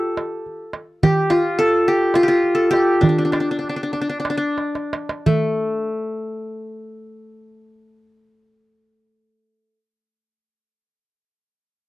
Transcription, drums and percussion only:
0, 0, Header, 1, 2, 480
1, 0, Start_track
1, 0, Tempo, 562324
1, 871, Time_signature, 7, 3, 24, 8
1, 2322, Tempo, 604839
1, 3282, Tempo, 643087
1, 3762, Tempo, 692042
1, 8836, End_track
2, 0, Start_track
2, 0, Title_t, "Darbuka"
2, 148, Note_on_c, 9, 63, 67
2, 233, Note_off_c, 9, 63, 0
2, 395, Note_on_c, 9, 62, 22
2, 480, Note_off_c, 9, 62, 0
2, 626, Note_on_c, 9, 63, 59
2, 711, Note_off_c, 9, 63, 0
2, 881, Note_on_c, 9, 64, 94
2, 966, Note_off_c, 9, 64, 0
2, 1116, Note_on_c, 9, 63, 70
2, 1202, Note_off_c, 9, 63, 0
2, 1599, Note_on_c, 9, 62, 24
2, 1684, Note_off_c, 9, 62, 0
2, 1827, Note_on_c, 9, 63, 71
2, 1912, Note_off_c, 9, 63, 0
2, 2079, Note_on_c, 9, 62, 27
2, 2164, Note_off_c, 9, 62, 0
2, 2331, Note_on_c, 9, 63, 61
2, 2411, Note_off_c, 9, 63, 0
2, 2568, Note_on_c, 9, 64, 81
2, 2648, Note_off_c, 9, 64, 0
2, 2808, Note_on_c, 9, 63, 82
2, 2888, Note_off_c, 9, 63, 0
2, 3052, Note_on_c, 9, 62, 27
2, 3131, Note_off_c, 9, 62, 0
2, 3294, Note_on_c, 9, 62, 27
2, 3368, Note_off_c, 9, 62, 0
2, 3521, Note_on_c, 9, 63, 73
2, 3596, Note_off_c, 9, 63, 0
2, 3765, Note_on_c, 9, 63, 51
2, 3834, Note_off_c, 9, 63, 0
2, 3887, Note_on_c, 9, 62, 67
2, 3956, Note_off_c, 9, 62, 0
2, 4010, Note_on_c, 9, 63, 72
2, 4079, Note_off_c, 9, 63, 0
2, 4123, Note_on_c, 9, 62, 90
2, 4192, Note_off_c, 9, 62, 0
2, 4241, Note_on_c, 9, 64, 73
2, 4311, Note_off_c, 9, 64, 0
2, 8836, End_track
0, 0, End_of_file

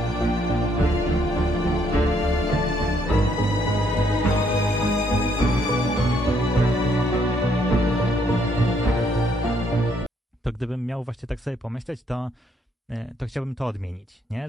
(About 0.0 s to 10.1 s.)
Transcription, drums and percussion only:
0, 0, Header, 1, 2, 480
1, 0, Start_track
1, 0, Tempo, 576923
1, 657, Time_signature, 4, 2, 24, 8
1, 8373, End_track
2, 0, Start_track
2, 0, Title_t, "Taiko and cinematic ensemble drums"
2, 664, Note_on_c, 9, 41, 91
2, 747, Note_off_c, 9, 41, 0
2, 1619, Note_on_c, 9, 41, 70
2, 1703, Note_off_c, 9, 41, 0
2, 2579, Note_on_c, 9, 41, 93
2, 2662, Note_off_c, 9, 41, 0
2, 3536, Note_on_c, 9, 41, 74
2, 3620, Note_off_c, 9, 41, 0
2, 4495, Note_on_c, 9, 41, 114
2, 4578, Note_off_c, 9, 41, 0
2, 4980, Note_on_c, 9, 45, 59
2, 5063, Note_off_c, 9, 45, 0
2, 5223, Note_on_c, 9, 45, 50
2, 5306, Note_off_c, 9, 45, 0
2, 5466, Note_on_c, 9, 41, 82
2, 5549, Note_off_c, 9, 41, 0
2, 6423, Note_on_c, 9, 41, 109
2, 6506, Note_off_c, 9, 41, 0
2, 6904, Note_on_c, 9, 45, 54
2, 6987, Note_off_c, 9, 45, 0
2, 7137, Note_on_c, 9, 45, 49
2, 7220, Note_off_c, 9, 45, 0
2, 7375, Note_on_c, 9, 41, 72
2, 7459, Note_off_c, 9, 41, 0
2, 8373, End_track
0, 0, End_of_file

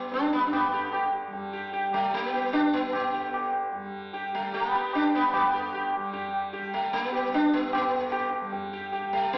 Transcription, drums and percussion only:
0, 0, Header, 1, 2, 480
1, 0, Start_track
1, 0, Tempo, 399734
1, 635, Time_signature, 3, 2, 24, 8
1, 11254, End_track
2, 0, Start_track
2, 0, Title_t, "Tabla"
2, 144, Note_on_c, 9, 62, 74
2, 264, Note_off_c, 9, 62, 0
2, 269, Note_on_c, 9, 62, 50
2, 387, Note_on_c, 9, 37, 52
2, 389, Note_off_c, 9, 62, 0
2, 507, Note_off_c, 9, 37, 0
2, 519, Note_on_c, 9, 62, 51
2, 635, Note_on_c, 9, 60, 86
2, 635, Note_on_c, 9, 64, 78
2, 639, Note_off_c, 9, 62, 0
2, 755, Note_off_c, 9, 60, 0
2, 755, Note_off_c, 9, 64, 0
2, 1118, Note_on_c, 9, 60, 68
2, 1238, Note_off_c, 9, 60, 0
2, 1603, Note_on_c, 9, 63, 67
2, 1603, Note_on_c, 9, 64, 60
2, 1723, Note_off_c, 9, 63, 0
2, 1723, Note_off_c, 9, 64, 0
2, 2077, Note_on_c, 9, 63, 69
2, 2197, Note_off_c, 9, 63, 0
2, 2318, Note_on_c, 9, 60, 52
2, 2438, Note_off_c, 9, 60, 0
2, 2558, Note_on_c, 9, 63, 70
2, 2678, Note_off_c, 9, 63, 0
2, 2791, Note_on_c, 9, 60, 53
2, 2911, Note_off_c, 9, 60, 0
2, 3044, Note_on_c, 9, 60, 70
2, 3044, Note_on_c, 9, 64, 62
2, 3164, Note_off_c, 9, 60, 0
2, 3164, Note_off_c, 9, 64, 0
2, 3283, Note_on_c, 9, 64, 48
2, 3403, Note_off_c, 9, 64, 0
2, 3520, Note_on_c, 9, 60, 82
2, 3520, Note_on_c, 9, 64, 78
2, 3640, Note_off_c, 9, 60, 0
2, 3640, Note_off_c, 9, 64, 0
2, 4011, Note_on_c, 9, 60, 72
2, 4131, Note_off_c, 9, 60, 0
2, 4240, Note_on_c, 9, 60, 47
2, 4360, Note_off_c, 9, 60, 0
2, 4478, Note_on_c, 9, 63, 66
2, 4478, Note_on_c, 9, 64, 64
2, 4598, Note_off_c, 9, 63, 0
2, 4598, Note_off_c, 9, 64, 0
2, 4964, Note_on_c, 9, 63, 68
2, 5084, Note_off_c, 9, 63, 0
2, 5439, Note_on_c, 9, 63, 73
2, 5559, Note_off_c, 9, 63, 0
2, 5681, Note_on_c, 9, 60, 49
2, 5801, Note_off_c, 9, 60, 0
2, 5923, Note_on_c, 9, 60, 68
2, 6043, Note_off_c, 9, 60, 0
2, 6409, Note_on_c, 9, 60, 97
2, 6409, Note_on_c, 9, 64, 79
2, 6529, Note_off_c, 9, 60, 0
2, 6529, Note_off_c, 9, 64, 0
2, 6881, Note_on_c, 9, 60, 72
2, 7001, Note_off_c, 9, 60, 0
2, 7131, Note_on_c, 9, 60, 52
2, 7251, Note_off_c, 9, 60, 0
2, 7374, Note_on_c, 9, 63, 77
2, 7374, Note_on_c, 9, 64, 69
2, 7494, Note_off_c, 9, 63, 0
2, 7494, Note_off_c, 9, 64, 0
2, 7613, Note_on_c, 9, 60, 57
2, 7733, Note_off_c, 9, 60, 0
2, 7853, Note_on_c, 9, 63, 72
2, 7973, Note_off_c, 9, 63, 0
2, 8326, Note_on_c, 9, 63, 71
2, 8446, Note_off_c, 9, 63, 0
2, 8573, Note_on_c, 9, 60, 52
2, 8693, Note_off_c, 9, 60, 0
2, 8804, Note_on_c, 9, 62, 78
2, 8924, Note_off_c, 9, 62, 0
2, 8927, Note_on_c, 9, 62, 61
2, 9047, Note_off_c, 9, 62, 0
2, 9048, Note_on_c, 9, 37, 57
2, 9168, Note_off_c, 9, 37, 0
2, 9168, Note_on_c, 9, 62, 53
2, 9284, Note_on_c, 9, 60, 92
2, 9284, Note_on_c, 9, 64, 85
2, 9288, Note_off_c, 9, 62, 0
2, 9404, Note_off_c, 9, 60, 0
2, 9404, Note_off_c, 9, 64, 0
2, 9751, Note_on_c, 9, 60, 72
2, 9871, Note_off_c, 9, 60, 0
2, 10003, Note_on_c, 9, 60, 50
2, 10123, Note_off_c, 9, 60, 0
2, 10239, Note_on_c, 9, 63, 77
2, 10239, Note_on_c, 9, 64, 73
2, 10359, Note_off_c, 9, 63, 0
2, 10359, Note_off_c, 9, 64, 0
2, 10718, Note_on_c, 9, 63, 77
2, 10838, Note_off_c, 9, 63, 0
2, 11184, Note_on_c, 9, 63, 76
2, 11254, Note_off_c, 9, 63, 0
2, 11254, End_track
0, 0, End_of_file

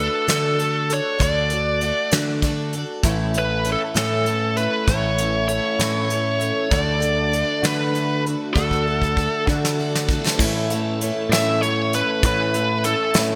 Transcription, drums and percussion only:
0, 0, Header, 1, 2, 480
1, 0, Start_track
1, 0, Key_signature, 3, "major"
1, 0, Tempo, 612870
1, 944, Time_signature, 6, 3, 24, 8
1, 10459, End_track
2, 0, Start_track
2, 0, Title_t, "Drums"
2, 221, Note_on_c, 9, 42, 76
2, 231, Note_on_c, 9, 38, 95
2, 300, Note_off_c, 9, 42, 0
2, 309, Note_off_c, 9, 38, 0
2, 465, Note_on_c, 9, 42, 54
2, 543, Note_off_c, 9, 42, 0
2, 704, Note_on_c, 9, 42, 56
2, 782, Note_off_c, 9, 42, 0
2, 941, Note_on_c, 9, 36, 94
2, 944, Note_on_c, 9, 42, 73
2, 1019, Note_off_c, 9, 36, 0
2, 1022, Note_off_c, 9, 42, 0
2, 1175, Note_on_c, 9, 42, 58
2, 1253, Note_off_c, 9, 42, 0
2, 1417, Note_on_c, 9, 42, 56
2, 1495, Note_off_c, 9, 42, 0
2, 1656, Note_on_c, 9, 42, 71
2, 1666, Note_on_c, 9, 38, 91
2, 1734, Note_off_c, 9, 42, 0
2, 1744, Note_off_c, 9, 38, 0
2, 1898, Note_on_c, 9, 36, 71
2, 1899, Note_on_c, 9, 42, 53
2, 1977, Note_off_c, 9, 36, 0
2, 1977, Note_off_c, 9, 42, 0
2, 2137, Note_on_c, 9, 42, 51
2, 2215, Note_off_c, 9, 42, 0
2, 2377, Note_on_c, 9, 36, 97
2, 2378, Note_on_c, 9, 42, 71
2, 2455, Note_off_c, 9, 36, 0
2, 2457, Note_off_c, 9, 42, 0
2, 2617, Note_on_c, 9, 42, 53
2, 2695, Note_off_c, 9, 42, 0
2, 2855, Note_on_c, 9, 42, 58
2, 2933, Note_off_c, 9, 42, 0
2, 3098, Note_on_c, 9, 42, 71
2, 3107, Note_on_c, 9, 38, 94
2, 3176, Note_off_c, 9, 42, 0
2, 3186, Note_off_c, 9, 38, 0
2, 3337, Note_on_c, 9, 42, 54
2, 3415, Note_off_c, 9, 42, 0
2, 3578, Note_on_c, 9, 42, 57
2, 3656, Note_off_c, 9, 42, 0
2, 3819, Note_on_c, 9, 36, 98
2, 3823, Note_on_c, 9, 42, 72
2, 3898, Note_off_c, 9, 36, 0
2, 3901, Note_off_c, 9, 42, 0
2, 4059, Note_on_c, 9, 42, 61
2, 4137, Note_off_c, 9, 42, 0
2, 4295, Note_on_c, 9, 42, 62
2, 4374, Note_off_c, 9, 42, 0
2, 4539, Note_on_c, 9, 42, 73
2, 4548, Note_on_c, 9, 38, 99
2, 4617, Note_off_c, 9, 42, 0
2, 4627, Note_off_c, 9, 38, 0
2, 4779, Note_on_c, 9, 42, 59
2, 4857, Note_off_c, 9, 42, 0
2, 5018, Note_on_c, 9, 42, 56
2, 5097, Note_off_c, 9, 42, 0
2, 5259, Note_on_c, 9, 36, 98
2, 5259, Note_on_c, 9, 42, 74
2, 5337, Note_off_c, 9, 36, 0
2, 5337, Note_off_c, 9, 42, 0
2, 5497, Note_on_c, 9, 42, 58
2, 5575, Note_off_c, 9, 42, 0
2, 5743, Note_on_c, 9, 42, 58
2, 5821, Note_off_c, 9, 42, 0
2, 5980, Note_on_c, 9, 42, 75
2, 5990, Note_on_c, 9, 38, 97
2, 6059, Note_off_c, 9, 42, 0
2, 6068, Note_off_c, 9, 38, 0
2, 6226, Note_on_c, 9, 42, 52
2, 6305, Note_off_c, 9, 42, 0
2, 6472, Note_on_c, 9, 42, 51
2, 6551, Note_off_c, 9, 42, 0
2, 6701, Note_on_c, 9, 36, 95
2, 6779, Note_off_c, 9, 36, 0
2, 6822, Note_on_c, 9, 36, 51
2, 6901, Note_off_c, 9, 36, 0
2, 7062, Note_on_c, 9, 36, 53
2, 7140, Note_off_c, 9, 36, 0
2, 7182, Note_on_c, 9, 36, 70
2, 7260, Note_off_c, 9, 36, 0
2, 7419, Note_on_c, 9, 36, 68
2, 7498, Note_off_c, 9, 36, 0
2, 7555, Note_on_c, 9, 38, 60
2, 7634, Note_off_c, 9, 38, 0
2, 7797, Note_on_c, 9, 38, 68
2, 7875, Note_off_c, 9, 38, 0
2, 7899, Note_on_c, 9, 36, 84
2, 7978, Note_off_c, 9, 36, 0
2, 8043, Note_on_c, 9, 38, 71
2, 8121, Note_off_c, 9, 38, 0
2, 8139, Note_on_c, 9, 36, 96
2, 8143, Note_on_c, 9, 49, 100
2, 8218, Note_off_c, 9, 36, 0
2, 8221, Note_off_c, 9, 49, 0
2, 8381, Note_on_c, 9, 42, 68
2, 8460, Note_off_c, 9, 42, 0
2, 8623, Note_on_c, 9, 42, 70
2, 8702, Note_off_c, 9, 42, 0
2, 8866, Note_on_c, 9, 42, 81
2, 8875, Note_on_c, 9, 38, 100
2, 8944, Note_off_c, 9, 42, 0
2, 8953, Note_off_c, 9, 38, 0
2, 9107, Note_on_c, 9, 42, 60
2, 9185, Note_off_c, 9, 42, 0
2, 9345, Note_on_c, 9, 42, 68
2, 9423, Note_off_c, 9, 42, 0
2, 9580, Note_on_c, 9, 36, 102
2, 9580, Note_on_c, 9, 42, 81
2, 9658, Note_off_c, 9, 36, 0
2, 9658, Note_off_c, 9, 42, 0
2, 9822, Note_on_c, 9, 42, 65
2, 9900, Note_off_c, 9, 42, 0
2, 10055, Note_on_c, 9, 42, 67
2, 10133, Note_off_c, 9, 42, 0
2, 10290, Note_on_c, 9, 42, 81
2, 10299, Note_on_c, 9, 38, 105
2, 10368, Note_off_c, 9, 42, 0
2, 10378, Note_off_c, 9, 38, 0
2, 10459, End_track
0, 0, End_of_file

